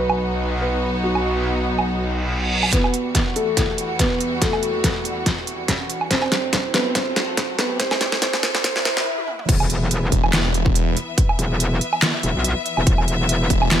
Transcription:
Already playing: wobble bass B1, string section B3 D#4 F#4
0.00 felt piano B4
0.10 low woodblock
0.61 felt piano B4
1.04 felt piano F#4
1.15 low woodblock
1.79 low woodblock
1.88 reverse cymbal
2.63 low woodblock
2.73 string section E2 E3 G3 F#4, felt piano B3 B4, kick, snare, closed hi-hat, riser
2.84 low woodblock
2.94 closed hi-hat
3.15 kick, snare, closed hi-hat
3.36 felt piano A3 A4, closed hi-hat
3.57 kick, snare, closed hi-hat
3.78 closed hi-hat
3.99 felt piano B3 B4, kick, snare, closed hi-hat
4.20 closed hi-hat
4.42 felt piano A3 A4, kick, snare, closed hi-hat
4.53 low woodblock
4.63 closed hi-hat
4.84 kick, snare, closed hi-hat
5.05 closed hi-hat
5.26 kick, snare, closed hi-hat
5.47 closed hi-hat
5.68 kick, snare, closed hi-hat
5.90 closed hi-hat
6.01 low woodblock
6.11 string section F#2 F#3 A3 C4, felt piano C4 C5, kick, snare, closed hi-hat
6.22 low woodblock
6.32 snare, closed hi-hat
6.53 kick, snare, closed hi-hat
6.74 felt piano B3 B4, snare, closed hi-hat
6.95 felt piano C4 C5, kick, snare, closed hi-hat
7.16 snare, closed hi-hat
7.37 kick, snare, closed hi-hat
7.58 felt piano B3 B4, snare, closed hi-hat
7.80 felt piano C4 C5, kick, snare, closed hi-hat
7.91 snare, low woodblock
8.01 snare, closed hi-hat
8.12 snare
8.22 felt piano C4 C5, kick, snare, closed hi-hat
8.33 snare
8.43 snare, closed hi-hat
8.55 snare
8.64 felt piano C4 C5, kick, snare, closed hi-hat, swell
8.76 snare
8.85 felt piano C4 C5, snare, closed hi-hat
8.97 snare
9.18 high tom
9.28 mid tom
9.39 mid tom
9.49 wobble bass E1, string section E3 B3 B4 E5, kick, closed hi-hat, crash, impact
9.60 low woodblock
9.70 closed hi-hat
9.91 closed hi-hat
10.12 detuned saw bass E1, kick, closed hi-hat
10.24 low woodblock
10.33 snare, clap, closed hi-hat
10.54 closed hi-hat
10.66 kick
10.75 closed hi-hat
10.97 closed hi-hat
11.18 kick, closed hi-hat
11.29 low woodblock
11.39 wobble bass E1, closed hi-hat
11.60 closed hi-hat
11.81 closed hi-hat
11.93 low woodblock
12.02 snare, clap, closed hi-hat
12.23 wobble bass E1, closed hi-hat
12.35 wobble bass B1
12.44 closed hi-hat
12.66 closed hi-hat
12.77 wobble bass E1, low woodblock
12.87 wobble bass E1, kick, closed hi-hat
12.98 low woodblock
13.08 closed hi-hat
13.29 closed hi-hat
13.50 detuned saw bass E1, kick, closed hi-hat
13.62 low woodblock
13.71 snare, clap, closed hi-hat

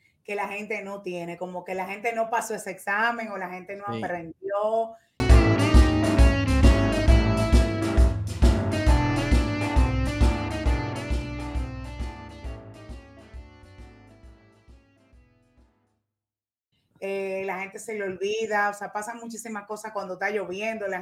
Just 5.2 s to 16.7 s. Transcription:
Already playing: electric slide guitar F#4
5.29 upright bass A1, clean electric guitar A2 G3 C#4 E4, upright piano E3 G3 A3 B3 C#4, horn section A3 C#4 G4, electric slide guitar E4, kick, snare, closed hi-hat
5.58 horn section A3 C#4 G4, electric slide guitar D#4, snare, closed hi-hat
5.74 upright bass D2, kick, snare, closed hi-hat
6.03 clean electric guitar A2 G3 C#4 E4, snare, closed hi-hat
6.18 upright bass E2, electric slide guitar C#4, kick, snare, closed hi-hat
6.47 upright bass C#2, electric slide guitar C4, snare, closed hi-hat
6.63 upright bass G1, clean electric guitar A2 G3 C#4 E4, electric slide guitar C#4, kick, snare, closed hi-hat
6.92 electric slide guitar D#4, snare, closed hi-hat
7.08 upright bass A1, clean electric guitar A2 G3 C#4 E4, electric slide guitar E4, kick, snare, closed hi-hat
7.37 snare, closed hi-hat
7.52 upright bass E2, upright piano G3 A3 B3 C#4 E4, kick, snare, closed hi-hat
7.82 clean electric guitar A2 G3 C#4 E4, snare, closed hi-hat
7.97 upright bass E2, kick, snare, closed hi-hat
8.27 snare, closed hi-hat
8.42 upright bass F#1, clean electric guitar A2 G3 C#4 E4, kick, snare, closed hi-hat
8.71 electric slide guitar D#4, snare, closed hi-hat
8.86 upright bass E1, clean electric guitar E3 B3 D4 G#4, horn section G#3 D4 E4, electric slide guitar D4, kick, snare, closed hi-hat
9.15 horn section G#3 D4 E4, electric slide guitar D4, snare, closed hi-hat
9.31 upright bass A1, upright piano F#3 G#3 B3 D4 E4, kick, snare, closed hi-hat
9.61 clean electric guitar E3 B3 D4 G#4, snare, closed hi-hat
9.76 upright bass B1, electric slide guitar C4, kick, snare, closed hi-hat
10.04 upright bass G#1, electric slide guitar D4, snare, closed hi-hat
10.21 upright bass D2, clean electric guitar E3 B3 D4 G#4, kick, snare, closed hi-hat
10.50 electric slide guitar D#4, snare, closed hi-hat
10.64 upright bass E1, clean electric guitar E3 B3 D4 G#4, upright piano F3 G3 A#3 C#4 D#4, electric slide guitar D4, kick, snare, closed hi-hat
10.94 upright piano F#3 G#3 B3 D4 E4, electric slide guitar D4, snare, closed hi-hat
11.10 upright bass B1, kick, snare, closed hi-hat
11.39 clean electric guitar E3 B3 D4 G#4, snare, closed hi-hat
11.55 upright bass B1, electric slide guitar C4, kick, snare, closed hi-hat
11.84 electric slide guitar D4, snare, closed hi-hat
11.99 upright bass D2, clean electric guitar E3 B3 D4 G#4, kick, snare, closed hi-hat
12.29 electric slide guitar D4, snare, closed hi-hat
12.42 upright bass A1, clean electric guitar A2 G3 C#4 E4, upright piano G3 A3 B3 C#4 E4, horn section A3 C#4 G4, electric slide guitar C#4, kick, snare, closed hi-hat
12.73 horn section A3 C#4 G4, electric slide guitar D#4, snare, closed hi-hat
12.89 upright bass D2, electric slide guitar C#4, kick, snare, closed hi-hat
13.17 clean electric guitar A2 G3 C#4 E4, snare, closed hi-hat
13.21 electric slide guitar A3
13.33 upright bass D2, horn section C4 D4 F#4, electric slide guitar D4, kick, snare, closed hi-hat
13.62 upright bass F#2, electric slide guitar D4, snare, closed hi-hat
13.78 upright bass G#1, clean electric guitar D3 A3 C4 F#4, kick, snare, closed hi-hat
14.07 upright piano G3 A3 B3 C#4 E4, electric slide guitar E4, snare, closed hi-hat
14.23 upright bass A1, clean electric guitar A2 G3 C#4 E4, horn section A3 C#4 G4, kick, snare, closed hi-hat
14.52 snare, closed hi-hat
14.56 electric slide guitar E4
14.68 upright bass E2, electric slide guitar C#4, kick, snare, closed hi-hat
14.96 clean electric guitar A2 G3 C#4 E4, electric slide guitar C4, snare, closed hi-hat
15.12 upright bass E1, horn section G#3 D4 E4, electric slide guitar B3, kick, snare, closed hi-hat
15.42 snare, closed hi-hat
15.56 upright bass D2, clean electric guitar E3 B3 D4 G#4, upright piano F#3 G#3 B3 D4 E4, kick, snare, closed hi-hat
15.87 snare, closed hi-hat

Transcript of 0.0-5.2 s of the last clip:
que la gente no tiene, como que la gente no pasó ese examen o la gente no aprendió,